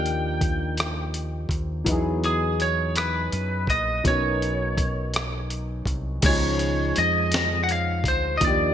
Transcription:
Already playing: D#2 F3 A#3 D4 D#4 G4 G5
0.06 closed hi-hat
0.41 kick, closed hi-hat
0.77 cross-stick, closed hi-hat
1.14 closed hi-hat
1.49 D#2, kick, closed hi-hat
1.84 E2 F#3 B3 D#4, kick, closed hi-hat
1.89 E4 G#4
2.24 G#4, closed hi-hat
2.60 C#5, closed hi-hat
2.96 B4, cross-stick, closed hi-hat
3.32 F#2, closed hi-hat
3.67 A#1 D#5, kick, closed hi-hat
4.04 B1 F#3 B3 C#4, kick, closed hi-hat
4.08 D#4 A#4 C#5
4.42 closed hi-hat
4.78 kick, closed hi-hat
5.14 cross-stick, closed hi-hat
5.50 closed hi-hat
5.86 C2, kick, closed hi-hat
6.21 C#2 D#3 G#3 C#4, kick, closed hi-hat, crash
6.26 F3 D#4 G#4 C#5
6.59 closed hi-hat
6.96 F2 D#5, closed hi-hat
7.32 snare, closed hi-hat
7.64 F#5
7.69 F5, closed hi-hat
8.04 D2, kick, closed hi-hat
8.08 C5
8.37 F3 D#5, kick, closed hi-hat
8.42 D#2 A#3 D4 D#4 D5
8.46 G4

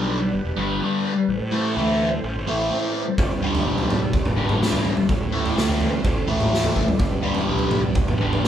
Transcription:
Already playing: B1 G2 D3 G3 B3 D4 G4 B4
0.33 G1
0.44 E1
0.57 G1 G2 D3 G3
0.81 G2 D3 G3
1.26 A1 C4 E4 A4 C5
1.40 A2
1.52 A2 E3 A3
1.76 D2 A2 E3 A3
2.23 A1
2.36 G1
2.47 A1 A2 E3 A3
2.70 A2 E3 A3
3.18 G1 B3 D4 G4 B4, kick, floor tom
3.31 G2
3.42 G2 D3 G3
3.55 floor tom
3.65 B1 G2 D3 G3
3.78 floor tom
3.90 floor tom, mid tom
4.13 G1, kick, floor tom
4.25 E1, mid tom
4.36 G1 G2 D3 G3
4.49 mid tom
4.61 G2 D3 G3, snare
4.72 floor tom, mid tom
4.85 floor tom
4.97 floor tom
5.09 A1 C4 E4 A4 C5, kick, floor tom
5.21 A2
5.32 A2 E3 A3
5.46 floor tom
5.56 D2 A2 E3 A3, snare
5.69 floor tom
5.81 floor tom
6.04 A1, kick, floor tom
6.17 G1
6.27 A1 A2 E3 A3
6.40 mid tom
6.51 A2 E3 A3, snare
6.64 floor tom, mid tom
6.76 kick, floor tom
6.88 floor tom
6.99 G1 B3 D4 G4 B4, kick, floor tom
7.12 G2
7.23 G2 D3 G3
7.34 floor tom
7.48 B1 G2 D3 G3
7.59 floor tom
7.71 floor tom, mid tom
7.95 G1, kick, floor tom
8.07 E1, mid tom
8.20 G1 G2 D3 G3
8.33 mid tom
8.44 G2 D3

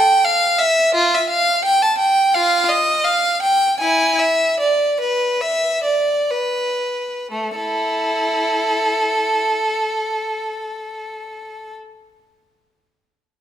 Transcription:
Already playing: G5
0.24 F5
0.59 E5
0.95 F4
1.15 E5
1.29 F5
1.65 G5
1.83 A5
1.98 G5
2.34 F4 F5
2.69 D#5
3.05 F5
3.42 G5
3.80 E4 G#5
4.19 E5
4.60 D5
5.01 B4
5.41 E5
5.84 D5
6.31 B4
7.31 A3
7.56 E4 A4

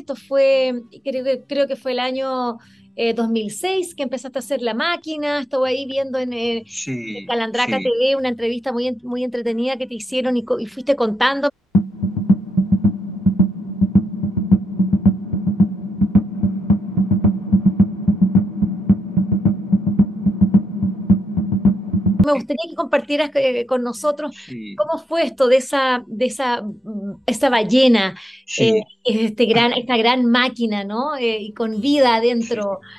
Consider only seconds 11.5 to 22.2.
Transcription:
11.75 taiko high
12.03 taiko high
12.17 taiko high
12.30 taiko high
12.58 taiko high
12.72 taiko high
12.85 taiko high
13.26 taiko high
13.39 taiko high
13.81 taiko high
13.95 taiko high
14.23 taiko high
14.37 taiko high
14.52 taiko high
14.79 taiko high
14.93 taiko high
15.06 taiko high
15.33 taiko high
15.47 taiko high
15.60 taiko high
16.02 taiko high
16.16 taiko high
16.43 taiko high
16.70 taiko high
16.98 taiko high
17.11 taiko high
17.25 taiko high
17.53 taiko high
17.66 taiko high
17.80 taiko high
18.08 taiko high
18.21 taiko high
18.35 taiko high
18.62 taiko high
18.89 taiko high
19.17 taiko high
19.32 taiko high
19.45 taiko high
19.72 taiko high
19.87 taiko high
19.99 taiko high
20.26 taiko high
20.41 taiko high
20.54 taiko high
20.82 taiko high
21.10 taiko high
21.37 taiko high
21.52 taiko high
21.65 taiko high
21.94 taiko high
22.06 taiko high
22.20 taiko high

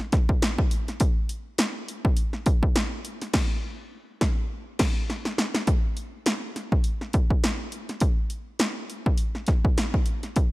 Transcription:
0.12 kick, snare, closed hi-hat
0.29 kick
0.42 snare, closed hi-hat
0.58 kick
0.71 closed hi-hat
0.88 snare, closed hi-hat
1.00 kick, closed hi-hat
1.29 closed hi-hat
1.58 snare, closed hi-hat
1.88 closed hi-hat
2.05 kick
2.17 closed hi-hat
2.33 snare
2.46 kick, closed hi-hat
2.63 kick
2.76 snare, closed hi-hat
3.05 closed hi-hat
3.21 snare, closed hi-hat
3.33 kick, snare, crash
4.21 kick, snare
4.79 kick, snare, crash
5.10 snare
5.25 snare
5.38 snare
5.55 snare
5.67 kick, closed hi-hat
5.97 closed hi-hat
6.26 snare, closed hi-hat
6.56 snare, closed hi-hat
6.72 kick
6.84 closed hi-hat
7.01 snare
7.13 kick, closed hi-hat
7.30 kick
7.44 snare, closed hi-hat
7.72 closed hi-hat
7.89 snare, closed hi-hat
8.00 kick, closed hi-hat
8.30 closed hi-hat
8.59 snare, closed hi-hat
8.90 closed hi-hat
9.06 kick
9.18 closed hi-hat
9.35 snare
9.47 kick, snare, closed hi-hat
9.65 kick
9.78 snare, closed hi-hat
9.94 kick
10.06 closed hi-hat
10.23 snare, closed hi-hat
10.36 kick, closed hi-hat

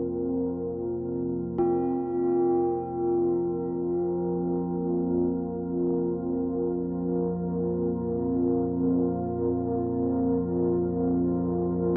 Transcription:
Already playing: A#1 F2 C4 F4 A#4
1.58 A#1 F2 F4

